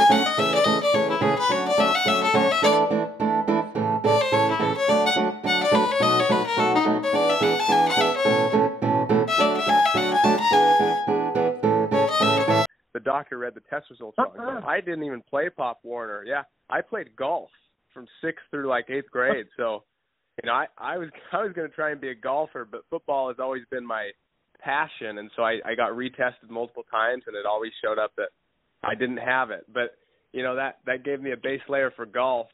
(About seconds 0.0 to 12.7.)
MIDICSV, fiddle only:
0, 0, Header, 1, 2, 480
1, 0, Start_track
1, 0, Key_signature, 3, "major"
1, 0, Tempo, 281294
1, 655, Time_signature, 4, 2, 24, 8
1, 21598, End_track
2, 0, Start_track
2, 0, Title_t, "Fiddle"
2, 0, Program_c, 0, 110
2, 0, Note_on_c, 0, 80, 103
2, 202, Note_on_c, 0, 78, 89
2, 227, Note_off_c, 0, 80, 0
2, 455, Note_on_c, 0, 75, 94
2, 481, Note_off_c, 0, 78, 0
2, 667, Note_on_c, 0, 76, 105
2, 693, Note_off_c, 0, 75, 0
2, 917, Note_off_c, 0, 76, 0
2, 927, Note_on_c, 0, 74, 100
2, 1108, Note_on_c, 0, 75, 90
2, 1133, Note_off_c, 0, 74, 0
2, 1401, Note_off_c, 0, 75, 0
2, 1411, Note_on_c, 0, 74, 87
2, 1610, Note_on_c, 0, 73, 81
2, 1636, Note_off_c, 0, 74, 0
2, 1872, Note_off_c, 0, 73, 0
2, 1882, Note_on_c, 0, 64, 48
2, 2090, Note_on_c, 0, 68, 77
2, 2116, Note_off_c, 0, 64, 0
2, 2350, Note_off_c, 0, 68, 0
2, 2360, Note_on_c, 0, 71, 84
2, 2589, Note_on_c, 0, 73, 84
2, 2615, Note_off_c, 0, 71, 0
2, 2850, Note_off_c, 0, 73, 0
2, 2860, Note_on_c, 0, 74, 88
2, 3082, Note_on_c, 0, 76, 90
2, 3107, Note_off_c, 0, 74, 0
2, 3328, Note_on_c, 0, 78, 105
2, 3354, Note_off_c, 0, 76, 0
2, 3554, Note_on_c, 0, 76, 91
2, 3579, Note_off_c, 0, 78, 0
2, 3801, Note_off_c, 0, 76, 0
2, 3811, Note_on_c, 0, 69, 79
2, 4014, Note_on_c, 0, 73, 84
2, 4039, Note_off_c, 0, 69, 0
2, 4295, Note_on_c, 0, 76, 105
2, 4320, Note_off_c, 0, 73, 0
2, 4485, Note_off_c, 0, 76, 0
2, 4502, Note_on_c, 0, 74, 95
2, 4675, Note_off_c, 0, 74, 0
2, 6923, Note_on_c, 0, 74, 78
2, 7179, Note_on_c, 0, 72, 84
2, 7204, Note_off_c, 0, 74, 0
2, 7398, Note_on_c, 0, 73, 91
2, 7424, Note_off_c, 0, 72, 0
2, 7678, Note_off_c, 0, 73, 0
2, 7693, Note_on_c, 0, 64, 46
2, 7891, Note_on_c, 0, 69, 73
2, 7917, Note_off_c, 0, 64, 0
2, 8125, Note_off_c, 0, 69, 0
2, 8135, Note_on_c, 0, 73, 90
2, 8353, Note_on_c, 0, 74, 79
2, 8379, Note_off_c, 0, 73, 0
2, 8625, Note_off_c, 0, 74, 0
2, 8635, Note_on_c, 0, 78, 98
2, 8743, Note_off_c, 0, 78, 0
2, 9335, Note_on_c, 0, 78, 81
2, 9588, Note_off_c, 0, 78, 0
2, 9605, Note_on_c, 0, 74, 94
2, 9811, Note_on_c, 0, 71, 79
2, 9837, Note_off_c, 0, 74, 0
2, 10093, Note_on_c, 0, 73, 95
2, 10119, Note_off_c, 0, 71, 0
2, 10282, Note_on_c, 0, 75, 92
2, 10308, Note_off_c, 0, 73, 0
2, 10576, Note_on_c, 0, 73, 89
2, 10601, Note_off_c, 0, 75, 0
2, 10779, Note_on_c, 0, 71, 78
2, 10805, Note_off_c, 0, 73, 0
2, 11014, Note_off_c, 0, 71, 0
2, 11024, Note_on_c, 0, 70, 82
2, 11254, Note_on_c, 0, 69, 74
2, 11279, Note_off_c, 0, 70, 0
2, 11511, Note_off_c, 0, 69, 0
2, 11521, Note_on_c, 0, 63, 90
2, 11628, Note_off_c, 0, 63, 0
2, 12008, Note_on_c, 0, 73, 84
2, 12205, Note_on_c, 0, 74, 87
2, 12230, Note_off_c, 0, 73, 0
2, 12457, Note_on_c, 0, 76, 80
2, 12483, Note_off_c, 0, 74, 0
2, 12673, Note_on_c, 0, 78, 84
2, 12699, Note_off_c, 0, 76, 0
2, 12969, Note_on_c, 0, 81, 106
2, 12995, Note_off_c, 0, 78, 0
2, 13170, Note_on_c, 0, 80, 93
2, 13195, Note_off_c, 0, 81, 0
2, 13436, Note_off_c, 0, 80, 0
2, 13447, Note_on_c, 0, 78, 99
2, 13666, Note_on_c, 0, 76, 88
2, 13691, Note_off_c, 0, 78, 0
2, 13915, Note_off_c, 0, 76, 0
2, 13925, Note_on_c, 0, 73, 88
2, 14537, Note_off_c, 0, 73, 0
2, 15836, Note_on_c, 0, 76, 96
2, 16053, Note_on_c, 0, 74, 82
2, 16079, Note_off_c, 0, 76, 0
2, 16312, Note_off_c, 0, 74, 0
2, 16322, Note_on_c, 0, 76, 91
2, 16537, Note_on_c, 0, 80, 100
2, 16562, Note_off_c, 0, 76, 0
2, 16817, Note_on_c, 0, 76, 91
2, 16843, Note_off_c, 0, 80, 0
2, 17017, Note_on_c, 0, 78, 89
2, 17043, Note_off_c, 0, 76, 0
2, 17277, Note_off_c, 0, 78, 0
2, 17287, Note_on_c, 0, 80, 90
2, 17473, Note_on_c, 0, 81, 82
2, 17499, Note_off_c, 0, 80, 0
2, 17727, Note_off_c, 0, 81, 0
2, 17737, Note_on_c, 0, 82, 110
2, 17973, Note_on_c, 0, 80, 92
2, 17999, Note_off_c, 0, 82, 0
2, 18729, Note_off_c, 0, 80, 0
2, 20369, Note_on_c, 0, 73, 79
2, 20627, Note_off_c, 0, 73, 0
2, 20643, Note_on_c, 0, 75, 92
2, 20860, Note_on_c, 0, 76, 101
2, 20886, Note_off_c, 0, 75, 0
2, 21124, Note_off_c, 0, 76, 0
2, 21134, Note_on_c, 0, 73, 53
2, 21338, Note_on_c, 0, 76, 91
2, 21363, Note_off_c, 0, 73, 0
2, 21598, Note_off_c, 0, 76, 0
2, 21598, End_track
0, 0, End_of_file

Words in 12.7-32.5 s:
the doctor read the test results wrong. Uh-uh. I didn't even play Pop Warner. Yeah, I played golf from sixth through like eighth grade. So, you know, I I was I was going to try and be a golfer, but football has always been my passion, and so I I got retested multiple times, and it always showed up that I didn't have it. But you know that that gave me a base layer for golf.